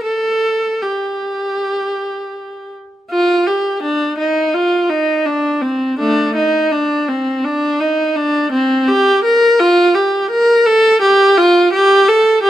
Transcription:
0.03 A4
0.82 G4
3.11 F4
3.47 G4
3.82 D4
4.18 D#4
4.54 F4
4.90 D#4
5.25 D4
5.61 C4
5.99 A3 D4
6.35 D#4
6.72 D4
7.08 C4
7.44 D4
7.80 D#4
8.16 D4
8.52 C4
8.88 G4
9.24 A#4
9.59 F4
9.95 G4
10.30 A#4
10.66 A4
11.02 G4
11.38 F4
11.73 G4
12.08 A4
12.43 G4

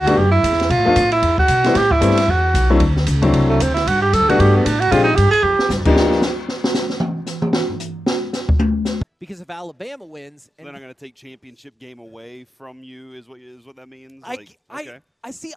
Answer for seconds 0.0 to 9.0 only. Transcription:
Already playing: D2 F#4
0.06 G3 A3 B3 D4 F#4, ride
0.17 F#2 G4, kick
0.32 E4
0.43 E2, kick, hi-hat pedal, ride
0.52 snare
0.60 snare, ride
0.70 B2 F4, kick, ride
0.78 A2
0.85 F2 F3 A3 B3 D4 F4
0.96 A2, kick, hi-hat pedal, ride
1.12 E4, ride
1.22 E2, kick, ride
1.38 F#4, kick
1.48 B2, hi-hat pedal, ride
1.64 G3 A3 B3 C4 E4, snare, ride
1.75 A2 G4, kick, snare, ride
1.91 E4, kick
2.01 G2 G3 A3 B3 C4 E4, kick, hi-hat pedal, ride
2.10 snare
2.17 snare, ride
2.28 E2 F#4, kick
2.54 B1, kick, hi-hat pedal, ride
2.70 F#3 A3 C4 D4 E4
2.80 D2, kick, ride
2.96 snare
3.06 C#2, kick, hi-hat pedal, ride
3.22 F#3 A3 C4 D4 E4, kick, ride
3.33 C2, kick, ride
3.49 A3
3.60 D2 C4, kick, hi-hat pedal, ride
3.74 E4, snare, ride
3.87 G2 F#4, kick, ride
4.02 G4
4.13 F#2 A4, kick, hi-hat pedal, ride
4.20 D2
4.29 B1 G3 A3 B3 D4 F#4, ride
4.39 G2 G4, kick, ride
4.56 B3
4.66 A2 D4, kick, hi-hat pedal, ride
4.80 F#4, ride
4.91 A#2 F3 G#3 C4 D4 F4 G4, kick, ride
5.04 D#4
5.16 G2 G4, kick, hi-hat pedal, ride
5.31 G#4, muted upright bass stroke, ride
5.43 F2 G4
5.58 muted upright bass stroke, snare
5.69 G2, snare, hi-hat pedal
5.79 F2
5.85 D2 F3 A#3 D4 D#4 G4, kick, crash
5.96 snare
6.11 snare
6.22 snare, hi-hat pedal
6.48 snare
6.64 snare
6.74 snare, hi-hat pedal
6.90 snare
7.00 mid tom
7.26 snare, hi-hat pedal
7.42 mid tom
7.53 snare
7.69 floor tom
7.80 hi-hat pedal
8.06 snare
8.33 snare, hi-hat pedal
8.49 kick
8.59 high tom
8.85 snare, hi-hat pedal

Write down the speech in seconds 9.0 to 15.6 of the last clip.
Because if Alabama wins, and They're not going to take championship game away from you. Is what is what that means? I, Like, I, okay. I see.